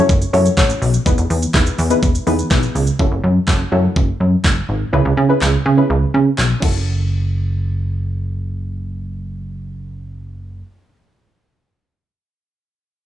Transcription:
Already playing: C#4 E4 F#4 A4 C#5
0.09 F#1, kick, shaker
0.22 closed hi-hat, shaker
0.33 F#2 C#4 E4 F#4 A4 C#5, open hi-hat, shaker
0.46 closed hi-hat, shaker
0.57 A1 C#4 E4 F#4 A4 C#5, kick, snare, clap, shaker
0.70 closed hi-hat, shaker
0.82 B1, open hi-hat, shaker
0.94 closed hi-hat, shaker
1.06 E1 B3 D#4 E4 G#4 B4, kick, shaker
1.18 E1, closed hi-hat, shaker
1.30 E2, open hi-hat, shaker
1.43 closed hi-hat, shaker
1.54 E1 B3 D#4 E4 G#4 B4, kick, snare, clap, shaker
1.67 closed hi-hat, shaker
1.78 E2, open hi-hat, shaker
1.90 B3 D#4 E4 G#4 B4, closed hi-hat, shaker
2.03 E1, kick, shaker
2.15 closed hi-hat, shaker
2.27 E2 B3 D#4 E4 G#4 B4, open hi-hat, shaker
2.39 closed hi-hat, shaker
2.51 B1 B3 D#4 E4 G#4 B4, kick, snare, clap, shaker
2.63 closed hi-hat, shaker
2.75 C#2, open hi-hat, shaker
2.87 closed hi-hat, shaker
2.99 F#1 C#4 E4 F#4 A4, kick
3.11 F#1
3.24 F#2
3.48 F#1 C#4 E4 F#4 A4, kick, snare, clap
3.72 F#2 C#4 E4 F#4 A4
3.96 F#1, kick
4.20 F#2
4.44 F#1, kick, snare, clap
4.69 G#1
4.93 C#2 C#4 E4 G#4 B4
5.05 C#2
5.17 C#3
5.29 C#4 E4 G#4 B4
5.42 C#2, snare, clap
5.66 C#3
5.77 C#4 E4 G#4 B4
5.90 C#2
6.14 C#3
6.38 B1, snare, clap
6.60 F#1 C#4 E4 F#4 A4, kick, crash

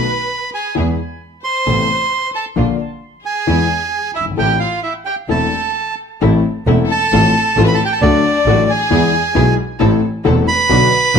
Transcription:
Already playing: B4 B5
0.54 G#4 G#5
0.75 E2 E3 G#3 B3 E4 G#4
1.44 C5 C6
1.66 A1 A2 C3 A3 B3 C4 E4 A4
2.35 A4 A5
2.56 A#1 A#2 D3 F3 A#3 D4 F4
3.25 G#4 G#5
3.47 E2 E3 G#3 B3 E4 G#4
4.15 G1 E4 E5
4.21 F#1
4.26 G1
4.31 G#1
4.37 A1 A2 E3 A3 C4 E4 G4 A4 G5
4.59 F4 F5
4.83 E4 E5
5.05 G4 G5
5.28 E1 E2 E3 A3 C4 E4 A4 A5
6.21 A1 A2 E3 A3 C4 E4 A4
6.66 E1 E2 E3 A3 C4 E4 A4
6.89 A4 A5
7.12 A1 A2 F3 A3 C4 F4 A4
7.57 A1 A2 F3 A3 C4 F4 A4
7.64 B4 B5
7.74 A4 A5
7.84 G4 G5
7.93 A4 A5
8.01 D2 D3 F#3 A3 D4 F#4 A4 D5
8.46 A1 A2 F#3 A3 D4 F#4 A4
8.70 G#4 G#5
8.90 E2 E3 G#3 B3 E4 G#4
9.35 B1 B2 E3 G#3 B3 E4 G#4
9.79 A1 A2 E3 A3 C4 E4 A4
10.25 E1 E2 E3 A3 C4 E4 A4
10.48 B4 B5
10.69 B1 B2 D3 F#3 B3 D4 F#4 B4
11.15 D3

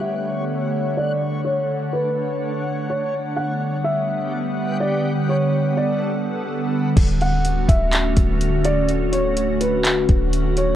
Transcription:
Already playing: D3 A3 D4 C#5 F#5
0.01 E5
0.97 D5
1.21 C#5
1.45 C#5
1.93 B4
2.90 C#5
3.13 D3 G3 B3 G4
3.36 F#5
3.84 E5
4.80 D5
5.05 A4
5.29 C#5
5.77 D5
6.97 D1 D3 A3 C#4 F#4, kick, closed hi-hat, crash
7.21 F#5, closed hi-hat
7.45 closed hi-hat
7.68 D1 E5, kick, closed hi-hat
7.93 clap, closed hi-hat
8.17 D1, kick, closed hi-hat
8.41 closed hi-hat
8.65 D5, closed hi-hat
8.89 closed hi-hat
9.12 C#5, closed hi-hat
9.37 closed hi-hat
9.61 B4, closed hi-hat
9.85 clap, closed hi-hat
10.09 D1, kick, closed hi-hat
10.33 closed hi-hat
10.57 C#5, closed hi-hat

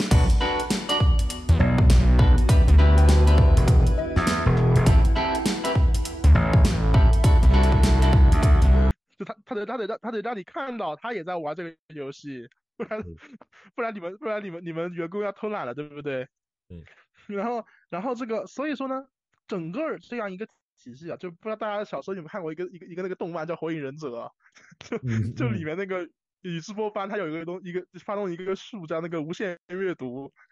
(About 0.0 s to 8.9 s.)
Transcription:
0.00 snare
0.11 B1 B3 D4 F#4 A4 B4, kick, closed hi-hat, crash
0.30 closed hi-hat
0.41 D4 F#4 A4 B4, snare
0.60 F#4, closed hi-hat
0.70 snare, closed hi-hat
0.89 D4 F#4 A4 D5, closed hi-hat
1.00 kick
1.19 B4, closed hi-hat
1.30 closed hi-hat
1.49 E2, closed hi-hat
1.60 B1 D5
1.78 kick
1.89 B1, snare, closed hi-hat
2.19 D4 F#4 A4 B4, kick
2.38 closed hi-hat
2.49 D4 E4 G4 B4, kick, closed hi-hat
2.68 D2, closed hi-hat
2.78 D4 E4 G4 B4, snare
2.97 G5, closed hi-hat
3.08 G5, snare, closed hi-hat
3.27 D4 E4 G4 B4, closed hi-hat
3.38 kick
3.57 E1 F#5, closed hi-hat
3.68 kick, closed hi-hat
3.87 closed hi-hat
3.98 E5
4.16 E2, snare
4.27 snare, closed hi-hat
4.46 E1
4.57 snare
4.76 E1, closed hi-hat
4.86 A1 C4 E4 G4 A4, kick, closed hi-hat
5.05 closed hi-hat
5.16 C4 E4 G4 A4, snare
5.35 closed hi-hat
5.41 E5 B5
5.46 snare, closed hi-hat
5.64 C4 E4 G4 B4, closed hi-hat
5.75 kick
5.94 closed hi-hat
6.05 closed hi-hat
6.24 D2, closed hi-hat
6.35 A1
6.53 kick
6.65 A1, snare, closed hi-hat
6.94 C4 E4 G4 A4, kick
7.13 closed hi-hat
7.24 D4 E4 F#4 A4, kick, closed hi-hat
7.43 C2, closed hi-hat
7.54 D4 E4 F#4 A4, snare
7.63 closed hi-hat
7.72 kick
7.83 snare, closed hi-hat
8.02 D4 E4 F#4 A4, closed hi-hat
8.13 kick
8.32 D2, closed hi-hat
8.43 kick, closed hi-hat
8.62 C2, closed hi-hat

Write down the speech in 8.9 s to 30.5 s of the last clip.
就他他得他得让他得让你看到他也在玩这个游戏，不然不然你们不然你们你们员工要偷懒了，对不对？对。然后然后这个所以说呢，整个这样一个。体系啊，就不知道大家小时候有没有看过一个一个一个那个动漫叫《火影忍者》，就就里面那个宇智波斑，他有一个东一个发动一个术叫那个无限阅读，